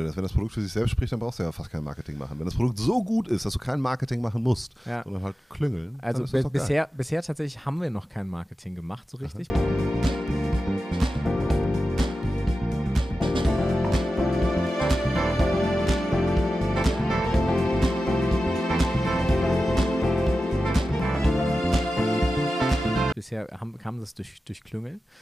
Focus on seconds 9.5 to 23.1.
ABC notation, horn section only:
X:1
M:4/4
L:1/16
Q:"Swing 16ths" 1/4=123
K:F
V:1 name="Horn section"
z16 | z16 | z8 z3 [E,CA] z2 [E,CA]2 | z8 z3 [E,CA] z2 [E,CA]2 |
z8 z3 [E,CA] z2 [E,CA]2 | z8 z3 [E,CA] z2 [E,CA]2 | z8 z3 [F,EA] z2 [A,Fc]2 |]